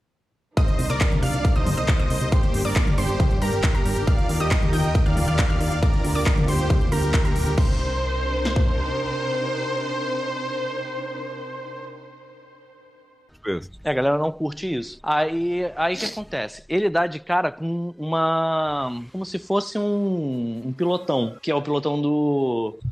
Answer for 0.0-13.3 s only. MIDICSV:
0, 0, Header, 1, 6, 480
1, 0, Start_track
1, 0, Key_signature, -3, "minor"
1, 0, Tempo, 437956
1, 625, Time_signature, 4, 2, 24, 8
1, 14565, End_track
2, 0, Start_track
2, 0, Title_t, "Synth pluck"
2, 0, Program_c, 0, 84
2, 625, Note_on_c, 0, 87, 99
2, 946, Note_off_c, 0, 87, 0
2, 984, Note_on_c, 0, 86, 92
2, 1306, Note_off_c, 0, 86, 0
2, 1343, Note_on_c, 0, 89, 96
2, 1665, Note_off_c, 0, 89, 0
2, 1705, Note_on_c, 0, 87, 90
2, 1919, Note_off_c, 0, 87, 0
2, 1945, Note_on_c, 0, 87, 89
2, 2159, Note_off_c, 0, 87, 0
2, 2185, Note_on_c, 0, 87, 96
2, 2506, Note_off_c, 0, 87, 0
2, 2546, Note_on_c, 0, 84, 94
2, 2867, Note_off_c, 0, 84, 0
2, 2904, Note_on_c, 0, 86, 96
2, 3226, Note_off_c, 0, 86, 0
2, 3266, Note_on_c, 0, 84, 96
2, 3694, Note_off_c, 0, 84, 0
2, 3746, Note_on_c, 0, 82, 97
2, 4066, Note_off_c, 0, 82, 0
2, 4105, Note_on_c, 0, 82, 97
2, 4426, Note_off_c, 0, 82, 0
2, 4465, Note_on_c, 0, 89, 96
2, 4786, Note_off_c, 0, 89, 0
2, 4824, Note_on_c, 0, 87, 97
2, 5146, Note_off_c, 0, 87, 0
2, 5184, Note_on_c, 0, 91, 97
2, 5506, Note_off_c, 0, 91, 0
2, 5544, Note_on_c, 0, 89, 93
2, 5758, Note_off_c, 0, 89, 0
2, 5784, Note_on_c, 0, 89, 86
2, 5998, Note_off_c, 0, 89, 0
2, 6022, Note_on_c, 0, 89, 94
2, 6345, Note_off_c, 0, 89, 0
2, 6384, Note_on_c, 0, 86, 93
2, 6706, Note_off_c, 0, 86, 0
2, 6744, Note_on_c, 0, 86, 96
2, 7066, Note_off_c, 0, 86, 0
2, 7105, Note_on_c, 0, 84, 93
2, 7533, Note_off_c, 0, 84, 0
2, 7583, Note_on_c, 0, 82, 97
2, 7905, Note_off_c, 0, 82, 0
2, 7945, Note_on_c, 0, 82, 99
2, 8266, Note_off_c, 0, 82, 0
2, 8304, Note_on_c, 0, 84, 90
2, 13066, Note_off_c, 0, 84, 0
2, 14565, End_track
3, 0, Start_track
3, 0, Title_t, "Supersaw synth"
3, 0, Program_c, 1, 81
3, 624, Note_on_c, 1, 72, 79
3, 625, Note_on_c, 1, 75, 102
3, 946, Note_off_c, 1, 72, 0
3, 946, Note_off_c, 1, 75, 0
3, 985, Note_on_c, 1, 70, 83
3, 985, Note_on_c, 1, 74, 100
3, 1306, Note_off_c, 1, 70, 0
3, 1306, Note_off_c, 1, 74, 0
3, 1344, Note_on_c, 1, 77, 97
3, 1345, Note_on_c, 1, 74, 79
3, 1666, Note_off_c, 1, 74, 0
3, 1666, Note_off_c, 1, 77, 0
3, 1705, Note_on_c, 1, 72, 79
3, 1705, Note_on_c, 1, 75, 93
3, 1919, Note_off_c, 1, 72, 0
3, 1919, Note_off_c, 1, 75, 0
3, 1945, Note_on_c, 1, 72, 76
3, 1945, Note_on_c, 1, 75, 92
3, 2159, Note_off_c, 1, 72, 0
3, 2159, Note_off_c, 1, 75, 0
3, 2184, Note_on_c, 1, 72, 78
3, 2184, Note_on_c, 1, 75, 91
3, 2506, Note_off_c, 1, 72, 0
3, 2506, Note_off_c, 1, 75, 0
3, 2545, Note_on_c, 1, 67, 78
3, 2545, Note_on_c, 1, 72, 95
3, 2866, Note_off_c, 1, 67, 0
3, 2866, Note_off_c, 1, 72, 0
3, 2904, Note_on_c, 1, 74, 104
3, 2905, Note_on_c, 1, 70, 83
3, 3226, Note_off_c, 1, 70, 0
3, 3226, Note_off_c, 1, 74, 0
3, 3264, Note_on_c, 1, 72, 95
3, 3265, Note_on_c, 1, 67, 77
3, 3693, Note_off_c, 1, 67, 0
3, 3693, Note_off_c, 1, 72, 0
3, 3744, Note_on_c, 1, 67, 85
3, 3744, Note_on_c, 1, 70, 101
3, 4066, Note_off_c, 1, 67, 0
3, 4066, Note_off_c, 1, 70, 0
3, 4103, Note_on_c, 1, 70, 94
3, 4104, Note_on_c, 1, 67, 78
3, 4425, Note_off_c, 1, 67, 0
3, 4425, Note_off_c, 1, 70, 0
3, 4465, Note_on_c, 1, 74, 80
3, 4465, Note_on_c, 1, 77, 102
3, 4786, Note_off_c, 1, 74, 0
3, 4786, Note_off_c, 1, 77, 0
3, 4825, Note_on_c, 1, 67, 85
3, 4825, Note_on_c, 1, 75, 101
3, 5146, Note_off_c, 1, 67, 0
3, 5146, Note_off_c, 1, 75, 0
3, 5184, Note_on_c, 1, 75, 78
3, 5184, Note_on_c, 1, 79, 96
3, 5506, Note_off_c, 1, 75, 0
3, 5506, Note_off_c, 1, 79, 0
3, 5545, Note_on_c, 1, 74, 81
3, 5545, Note_on_c, 1, 77, 94
3, 5759, Note_off_c, 1, 74, 0
3, 5759, Note_off_c, 1, 77, 0
3, 5784, Note_on_c, 1, 74, 79
3, 5785, Note_on_c, 1, 77, 93
3, 5999, Note_off_c, 1, 74, 0
3, 5999, Note_off_c, 1, 77, 0
3, 6025, Note_on_c, 1, 74, 80
3, 6025, Note_on_c, 1, 77, 96
3, 6346, Note_off_c, 1, 74, 0
3, 6346, Note_off_c, 1, 77, 0
3, 6385, Note_on_c, 1, 70, 79
3, 6385, Note_on_c, 1, 74, 96
3, 6706, Note_off_c, 1, 70, 0
3, 6706, Note_off_c, 1, 74, 0
3, 6745, Note_on_c, 1, 74, 103
3, 6746, Note_on_c, 1, 70, 85
3, 7066, Note_off_c, 1, 70, 0
3, 7066, Note_off_c, 1, 74, 0
3, 7105, Note_on_c, 1, 67, 79
3, 7105, Note_on_c, 1, 72, 97
3, 7533, Note_off_c, 1, 67, 0
3, 7533, Note_off_c, 1, 72, 0
3, 7584, Note_on_c, 1, 67, 80
3, 7584, Note_on_c, 1, 70, 104
3, 7906, Note_off_c, 1, 67, 0
3, 7906, Note_off_c, 1, 70, 0
3, 7944, Note_on_c, 1, 67, 82
3, 7944, Note_on_c, 1, 70, 98
3, 8266, Note_off_c, 1, 67, 0
3, 8266, Note_off_c, 1, 70, 0
3, 8304, Note_on_c, 1, 72, 106
3, 12977, Note_off_c, 1, 72, 0
3, 14565, End_track
4, 0, Start_track
4, 0, Title_t, "String section"
4, 0, Program_c, 2, 48
4, 625, Note_on_c, 2, 58, 78
4, 625, Note_on_c, 2, 62, 75
4, 626, Note_on_c, 2, 48, 83
4, 626, Note_on_c, 2, 55, 76
4, 626, Note_on_c, 2, 63, 87
4, 2526, Note_off_c, 2, 48, 0
4, 2526, Note_off_c, 2, 62, 0
4, 2526, Note_off_c, 2, 63, 0
4, 2546, Note_on_c, 2, 62, 93
4, 4427, Note_off_c, 2, 55, 0
4, 4427, Note_off_c, 2, 58, 0
4, 4446, Note_off_c, 2, 62, 0
4, 4466, Note_on_c, 2, 63, 76
4, 4466, Note_on_c, 2, 65, 76
4, 4466, Note_on_c, 2, 70, 93
4, 4467, Note_on_c, 2, 51, 84
4, 4467, Note_on_c, 2, 67, 77
4, 6366, Note_off_c, 2, 63, 0
4, 6366, Note_off_c, 2, 70, 0
4, 6367, Note_off_c, 2, 51, 0
4, 6385, Note_on_c, 2, 50, 84
4, 6385, Note_on_c, 2, 58, 77
4, 6385, Note_on_c, 2, 60, 75
4, 8267, Note_off_c, 2, 65, 0
4, 8267, Note_off_c, 2, 67, 0
4, 8286, Note_off_c, 2, 50, 0
4, 8286, Note_off_c, 2, 58, 0
4, 8286, Note_off_c, 2, 60, 0
4, 8305, Note_on_c, 2, 48, 83
4, 8305, Note_on_c, 2, 60, 76
4, 8305, Note_on_c, 2, 62, 76
4, 8305, Note_on_c, 2, 63, 76
4, 8305, Note_on_c, 2, 70, 95
4, 12978, Note_off_c, 2, 48, 0
4, 12978, Note_off_c, 2, 60, 0
4, 12978, Note_off_c, 2, 62, 0
4, 12978, Note_off_c, 2, 63, 0
4, 12978, Note_off_c, 2, 70, 0
4, 14565, End_track
5, 0, Start_track
5, 0, Title_t, "FM bass"
5, 0, Program_c, 3, 39
5, 865, Note_on_c, 3, 36, 99
5, 966, Note_off_c, 3, 36, 0
5, 985, Note_on_c, 3, 36, 83
5, 1086, Note_off_c, 3, 36, 0
5, 1224, Note_on_c, 3, 36, 78
5, 1326, Note_off_c, 3, 36, 0
5, 1345, Note_on_c, 3, 36, 96
5, 1446, Note_off_c, 3, 36, 0
5, 1464, Note_on_c, 3, 36, 81
5, 1566, Note_off_c, 3, 36, 0
5, 1705, Note_on_c, 3, 36, 78
5, 1806, Note_off_c, 3, 36, 0
5, 1825, Note_on_c, 3, 31, 94
5, 1926, Note_off_c, 3, 31, 0
5, 1945, Note_on_c, 3, 36, 81
5, 2046, Note_off_c, 3, 36, 0
5, 2184, Note_on_c, 3, 36, 78
5, 2286, Note_off_c, 3, 36, 0
5, 2304, Note_on_c, 3, 36, 93
5, 2406, Note_off_c, 3, 36, 0
5, 2425, Note_on_c, 3, 36, 85
5, 2526, Note_off_c, 3, 36, 0
5, 2785, Note_on_c, 3, 31, 96
5, 2886, Note_off_c, 3, 31, 0
5, 2905, Note_on_c, 3, 31, 86
5, 3006, Note_off_c, 3, 31, 0
5, 3144, Note_on_c, 3, 31, 75
5, 3246, Note_off_c, 3, 31, 0
5, 3265, Note_on_c, 3, 31, 96
5, 3366, Note_off_c, 3, 31, 0
5, 3385, Note_on_c, 3, 31, 86
5, 3486, Note_off_c, 3, 31, 0
5, 3625, Note_on_c, 3, 31, 75
5, 3726, Note_off_c, 3, 31, 0
5, 3744, Note_on_c, 3, 43, 98
5, 3846, Note_off_c, 3, 43, 0
5, 3864, Note_on_c, 3, 31, 83
5, 3966, Note_off_c, 3, 31, 0
5, 4105, Note_on_c, 3, 31, 78
5, 4206, Note_off_c, 3, 31, 0
5, 4224, Note_on_c, 3, 31, 93
5, 4326, Note_off_c, 3, 31, 0
5, 4344, Note_on_c, 3, 31, 85
5, 4446, Note_off_c, 3, 31, 0
5, 4705, Note_on_c, 3, 39, 97
5, 4806, Note_off_c, 3, 39, 0
5, 4824, Note_on_c, 3, 39, 81
5, 4926, Note_off_c, 3, 39, 0
5, 5064, Note_on_c, 3, 39, 78
5, 5166, Note_off_c, 3, 39, 0
5, 5184, Note_on_c, 3, 39, 97
5, 5285, Note_off_c, 3, 39, 0
5, 5304, Note_on_c, 3, 39, 84
5, 5406, Note_off_c, 3, 39, 0
5, 5544, Note_on_c, 3, 39, 76
5, 5646, Note_off_c, 3, 39, 0
5, 5664, Note_on_c, 3, 27, 95
5, 5766, Note_off_c, 3, 27, 0
5, 5785, Note_on_c, 3, 39, 86
5, 5886, Note_off_c, 3, 39, 0
5, 6025, Note_on_c, 3, 39, 81
5, 6126, Note_off_c, 3, 39, 0
5, 6145, Note_on_c, 3, 39, 97
5, 6246, Note_off_c, 3, 39, 0
5, 6265, Note_on_c, 3, 39, 86
5, 6366, Note_off_c, 3, 39, 0
5, 6625, Note_on_c, 3, 38, 98
5, 6726, Note_off_c, 3, 38, 0
5, 6744, Note_on_c, 3, 38, 87
5, 6846, Note_off_c, 3, 38, 0
5, 6985, Note_on_c, 3, 38, 78
5, 7086, Note_off_c, 3, 38, 0
5, 7105, Note_on_c, 3, 38, 99
5, 7206, Note_off_c, 3, 38, 0
5, 7225, Note_on_c, 3, 38, 86
5, 7326, Note_off_c, 3, 38, 0
5, 7464, Note_on_c, 3, 38, 76
5, 7566, Note_off_c, 3, 38, 0
5, 7585, Note_on_c, 3, 38, 96
5, 7686, Note_off_c, 3, 38, 0
5, 7705, Note_on_c, 3, 38, 82
5, 7806, Note_off_c, 3, 38, 0
5, 7945, Note_on_c, 3, 38, 76
5, 8046, Note_off_c, 3, 38, 0
5, 8065, Note_on_c, 3, 26, 96
5, 8166, Note_off_c, 3, 26, 0
5, 8185, Note_on_c, 3, 38, 86
5, 8286, Note_off_c, 3, 38, 0
5, 8304, Note_on_c, 3, 36, 96
5, 9701, Note_off_c, 3, 36, 0
5, 14565, End_track
6, 0, Start_track
6, 0, Title_t, "Drums"
6, 625, Note_on_c, 9, 36, 126
6, 625, Note_on_c, 9, 42, 54
6, 734, Note_off_c, 9, 42, 0
6, 735, Note_off_c, 9, 36, 0
6, 745, Note_on_c, 9, 42, 28
6, 855, Note_off_c, 9, 42, 0
6, 865, Note_on_c, 9, 46, 104
6, 974, Note_off_c, 9, 46, 0
6, 985, Note_on_c, 9, 42, 58
6, 1094, Note_off_c, 9, 42, 0
6, 1105, Note_on_c, 9, 36, 117
6, 1105, Note_on_c, 9, 39, 123
6, 1105, Note_on_c, 9, 42, 54
6, 1214, Note_off_c, 9, 39, 0
6, 1214, Note_off_c, 9, 42, 0
6, 1215, Note_off_c, 9, 36, 0
6, 1225, Note_on_c, 9, 42, 28
6, 1225, Note_on_c, 9, 47, 78
6, 1334, Note_off_c, 9, 42, 0
6, 1334, Note_off_c, 9, 47, 0
6, 1345, Note_on_c, 9, 46, 104
6, 1454, Note_off_c, 9, 46, 0
6, 1465, Note_on_c, 9, 42, 53
6, 1575, Note_off_c, 9, 42, 0
6, 1585, Note_on_c, 9, 36, 115
6, 1585, Note_on_c, 9, 42, 58
6, 1695, Note_off_c, 9, 36, 0
6, 1695, Note_off_c, 9, 42, 0
6, 1705, Note_on_c, 9, 42, 28
6, 1815, Note_off_c, 9, 42, 0
6, 1825, Note_on_c, 9, 46, 104
6, 1825, Note_on_c, 9, 47, 59
6, 1935, Note_off_c, 9, 46, 0
6, 1935, Note_off_c, 9, 47, 0
6, 1945, Note_on_c, 9, 42, 56
6, 2054, Note_off_c, 9, 42, 0
6, 2065, Note_on_c, 9, 36, 122
6, 2065, Note_on_c, 9, 39, 127
6, 2065, Note_on_c, 9, 42, 57
6, 2174, Note_off_c, 9, 39, 0
6, 2174, Note_off_c, 9, 42, 0
6, 2175, Note_off_c, 9, 36, 0
6, 2185, Note_on_c, 9, 42, 28
6, 2294, Note_off_c, 9, 42, 0
6, 2305, Note_on_c, 9, 46, 109
6, 2414, Note_off_c, 9, 46, 0
6, 2425, Note_on_c, 9, 42, 56
6, 2535, Note_off_c, 9, 42, 0
6, 2545, Note_on_c, 9, 36, 127
6, 2545, Note_on_c, 9, 42, 53
6, 2654, Note_off_c, 9, 42, 0
6, 2655, Note_off_c, 9, 36, 0
6, 2665, Note_on_c, 9, 42, 28
6, 2775, Note_off_c, 9, 42, 0
6, 2785, Note_on_c, 9, 46, 112
6, 2895, Note_off_c, 9, 46, 0
6, 2905, Note_on_c, 9, 46, 67
6, 3014, Note_off_c, 9, 46, 0
6, 3025, Note_on_c, 9, 36, 125
6, 3025, Note_on_c, 9, 39, 127
6, 3025, Note_on_c, 9, 42, 52
6, 3134, Note_off_c, 9, 39, 0
6, 3134, Note_off_c, 9, 42, 0
6, 3135, Note_off_c, 9, 36, 0
6, 3145, Note_on_c, 9, 42, 28
6, 3145, Note_on_c, 9, 47, 78
6, 3255, Note_off_c, 9, 42, 0
6, 3255, Note_off_c, 9, 47, 0
6, 3265, Note_on_c, 9, 46, 112
6, 3374, Note_off_c, 9, 46, 0
6, 3385, Note_on_c, 9, 42, 54
6, 3495, Note_off_c, 9, 42, 0
6, 3505, Note_on_c, 9, 36, 117
6, 3505, Note_on_c, 9, 42, 57
6, 3505, Note_on_c, 9, 47, 80
6, 3615, Note_off_c, 9, 36, 0
6, 3615, Note_off_c, 9, 42, 0
6, 3615, Note_off_c, 9, 47, 0
6, 3625, Note_on_c, 9, 42, 28
6, 3734, Note_off_c, 9, 42, 0
6, 3745, Note_on_c, 9, 46, 109
6, 3854, Note_off_c, 9, 46, 0
6, 3865, Note_on_c, 9, 42, 55
6, 3975, Note_off_c, 9, 42, 0
6, 3985, Note_on_c, 9, 36, 121
6, 3985, Note_on_c, 9, 39, 127
6, 3985, Note_on_c, 9, 42, 54
6, 4095, Note_off_c, 9, 36, 0
6, 4095, Note_off_c, 9, 39, 0
6, 4095, Note_off_c, 9, 42, 0
6, 4106, Note_on_c, 9, 42, 27
6, 4215, Note_off_c, 9, 42, 0
6, 4225, Note_on_c, 9, 46, 113
6, 4335, Note_off_c, 9, 46, 0
6, 4346, Note_on_c, 9, 42, 57
6, 4455, Note_off_c, 9, 42, 0
6, 4465, Note_on_c, 9, 36, 127
6, 4466, Note_on_c, 9, 42, 51
6, 4575, Note_off_c, 9, 36, 0
6, 4575, Note_off_c, 9, 42, 0
6, 4586, Note_on_c, 9, 42, 26
6, 4695, Note_off_c, 9, 42, 0
6, 4705, Note_on_c, 9, 46, 113
6, 4815, Note_off_c, 9, 46, 0
6, 4825, Note_on_c, 9, 42, 54
6, 4935, Note_off_c, 9, 42, 0
6, 4945, Note_on_c, 9, 36, 125
6, 4945, Note_on_c, 9, 39, 127
6, 4945, Note_on_c, 9, 42, 52
6, 5055, Note_off_c, 9, 36, 0
6, 5055, Note_off_c, 9, 39, 0
6, 5055, Note_off_c, 9, 42, 0
6, 5065, Note_on_c, 9, 42, 27
6, 5065, Note_on_c, 9, 47, 82
6, 5175, Note_off_c, 9, 42, 0
6, 5175, Note_off_c, 9, 47, 0
6, 5185, Note_on_c, 9, 46, 113
6, 5294, Note_off_c, 9, 46, 0
6, 5305, Note_on_c, 9, 42, 49
6, 5414, Note_off_c, 9, 42, 0
6, 5425, Note_on_c, 9, 36, 126
6, 5425, Note_on_c, 9, 42, 53
6, 5534, Note_off_c, 9, 42, 0
6, 5535, Note_off_c, 9, 36, 0
6, 5545, Note_on_c, 9, 42, 26
6, 5655, Note_off_c, 9, 42, 0
6, 5665, Note_on_c, 9, 46, 112
6, 5665, Note_on_c, 9, 47, 61
6, 5775, Note_off_c, 9, 46, 0
6, 5775, Note_off_c, 9, 47, 0
6, 5785, Note_on_c, 9, 42, 52
6, 5895, Note_off_c, 9, 42, 0
6, 5905, Note_on_c, 9, 36, 127
6, 5905, Note_on_c, 9, 39, 127
6, 5905, Note_on_c, 9, 42, 53
6, 6015, Note_off_c, 9, 36, 0
6, 6015, Note_off_c, 9, 39, 0
6, 6015, Note_off_c, 9, 42, 0
6, 6025, Note_on_c, 9, 42, 27
6, 6135, Note_off_c, 9, 42, 0
6, 6145, Note_on_c, 9, 46, 114
6, 6254, Note_off_c, 9, 46, 0
6, 6265, Note_on_c, 9, 42, 53
6, 6375, Note_off_c, 9, 42, 0
6, 6385, Note_on_c, 9, 36, 127
6, 6385, Note_on_c, 9, 42, 50
6, 6495, Note_off_c, 9, 36, 0
6, 6495, Note_off_c, 9, 42, 0
6, 6505, Note_on_c, 9, 42, 25
6, 6615, Note_off_c, 9, 42, 0
6, 6625, Note_on_c, 9, 46, 115
6, 6735, Note_off_c, 9, 46, 0
6, 6746, Note_on_c, 9, 46, 65
6, 6855, Note_off_c, 9, 46, 0
6, 6865, Note_on_c, 9, 36, 125
6, 6865, Note_on_c, 9, 39, 117
6, 6975, Note_off_c, 9, 36, 0
6, 6975, Note_off_c, 9, 39, 0
6, 6985, Note_on_c, 9, 42, 27
6, 6985, Note_on_c, 9, 47, 84
6, 7095, Note_off_c, 9, 42, 0
6, 7095, Note_off_c, 9, 47, 0
6, 7105, Note_on_c, 9, 46, 113
6, 7214, Note_off_c, 9, 46, 0
6, 7225, Note_on_c, 9, 42, 52
6, 7335, Note_off_c, 9, 42, 0
6, 7345, Note_on_c, 9, 36, 126
6, 7345, Note_on_c, 9, 42, 53
6, 7345, Note_on_c, 9, 47, 84
6, 7454, Note_off_c, 9, 36, 0
6, 7455, Note_off_c, 9, 42, 0
6, 7455, Note_off_c, 9, 47, 0
6, 7465, Note_on_c, 9, 42, 26
6, 7575, Note_off_c, 9, 42, 0
6, 7584, Note_on_c, 9, 46, 110
6, 7694, Note_off_c, 9, 46, 0
6, 7705, Note_on_c, 9, 42, 51
6, 7814, Note_off_c, 9, 42, 0
6, 7824, Note_on_c, 9, 36, 124
6, 7825, Note_on_c, 9, 39, 120
6, 7825, Note_on_c, 9, 42, 55
6, 7934, Note_off_c, 9, 36, 0
6, 7934, Note_off_c, 9, 39, 0
6, 7934, Note_off_c, 9, 42, 0
6, 7945, Note_on_c, 9, 42, 26
6, 8054, Note_off_c, 9, 42, 0
6, 8064, Note_on_c, 9, 46, 116
6, 8174, Note_off_c, 9, 46, 0
6, 8184, Note_on_c, 9, 42, 51
6, 8293, Note_off_c, 9, 42, 0
6, 8304, Note_on_c, 9, 36, 117
6, 8304, Note_on_c, 9, 49, 87
6, 8413, Note_off_c, 9, 49, 0
6, 8414, Note_off_c, 9, 36, 0
6, 9264, Note_on_c, 9, 38, 61
6, 9374, Note_off_c, 9, 38, 0
6, 9384, Note_on_c, 9, 36, 82
6, 9494, Note_off_c, 9, 36, 0
6, 14565, End_track
0, 0, End_of_file